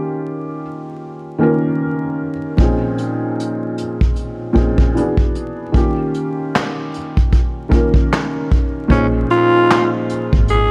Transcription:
Already playing: felt piano D#3 A#3 C#4 F4 G4
1.38 felt piano D#3 A#3 C#4 F4
1.43 felt piano A#4
2.57 felt piano A#2 F3 C4 C#4 D#4, kick, closed hi-hat
2.62 felt piano G#4
2.98 closed hi-hat
3.40 closed hi-hat
3.78 closed hi-hat
4.01 kick, closed hi-hat
4.16 closed hi-hat
4.53 felt piano A#2 F3 C4 C#4 D#4, kick, closed hi-hat
4.57 felt piano G#4
4.78 kick
4.94 felt piano E3 B3 D4 F#4, closed hi-hat
4.99 felt piano G#4
5.17 kick
5.35 closed hi-hat
5.72 felt piano D#3 A#3 C#4 F4, kick, closed hi-hat
5.77 felt piano G4
6.14 closed hi-hat
6.56 snare, clap, closed hi-hat
6.94 closed hi-hat
7.17 kick, closed hi-hat
7.32 kick, closed hi-hat
7.69 felt piano D#3 A#3 C#4 F4, kick, closed hi-hat
7.73 felt piano A#4
7.94 kick
8.13 snare, clap, closed hi-hat
8.51 kick, closed hi-hat
8.88 fingered electric bass A#1, felt piano A#2 F3 C#4 D#4 C5, tenor saxophone C#4, kick, closed hi-hat
8.92 felt piano G#4
9.30 tenor saxophone F4, closed hi-hat
9.71 snare, clap, closed hi-hat
10.10 closed hi-hat
10.33 fingered electric bass G#1, kick
10.48 tenor saxophone G#4, closed hi-hat

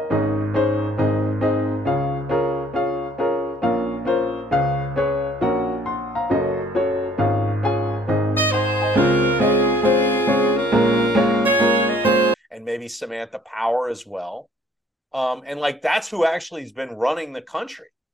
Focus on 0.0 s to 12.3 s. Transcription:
Already playing: upright piano A#4 D#5
0.10 upright piano G#1 G#2 C#4 D#4 G#4 D#5
0.54 upright piano C#4 D#4 G#4 C5
0.98 upright piano G#1 G#2 C4 D#4 G#4 D#5
1.41 upright piano C4 D#4 G#4 D#5
1.85 upright piano C#2 C#3 C#4 F4 G#4 F5
2.29 upright piano C#4 F4 G#4 A#4
2.73 upright piano C#4 F4 G#4 F5
3.18 upright piano C#4 F4 G#4 A#4
3.62 upright piano A#1 A#2 C#4 F4 A#4 F5
4.05 upright piano C#4 F4 A#4 C5
4.51 upright piano C#2 C#3 C#4 G#4 B4 F5
4.96 upright piano C#4 G#4 B4 C#5
5.41 upright piano A#1 A#2 C#4 F#4 A#4 F#5
5.86 upright piano F#5 C6
6.15 upright piano F5 A#5
6.30 upright piano F#1 F#2 C#4 F#4 A4 D#5
6.75 upright piano C#4 F#4 A4 C#5
7.18 upright piano G#1 G#2 C#4 F4 G#4 F5
7.63 upright piano C#4 F4 G#4 G#5
8.07 upright piano G#1 G#2 C4 D#4 G#4 D#5
8.37 saxophone section D#5
8.51 saxophone section D#4 G#4 C5, upright piano F#5 C6
8.82 upright piano D#5 G#5
8.95 upright piano C#2 C#3 G#3 C4 C#4 F4 C5, saxophone section F4 A#4
9.39 upright piano G#3 C4 C#4 F4 D#5, saxophone section C4 F4 G#4
9.82 upright piano G#3 C4 C#4 F4 C5, saxophone section C4 F4 G#4
10.27 upright piano G#3 C4 C#4 F4 C#5
10.55 saxophone section C#4 F4 A#4
10.72 upright piano A#1 A#2 G#3 A#3 C#4 F4 A#4
11.15 upright piano G#3 A#3 C#4 F4 C#5
11.45 saxophone section F4 G#4 C#5
11.59 upright piano G#3 A#3 C#4 F4 A#4
11.89 saxophone section D#5
12.04 upright piano G#3 A#3 C#4 F4 G#4, saxophone section F4 G#4 C5

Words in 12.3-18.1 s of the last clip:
and maybe Samantha Power as well. Um, and like that's who actually has been running the country,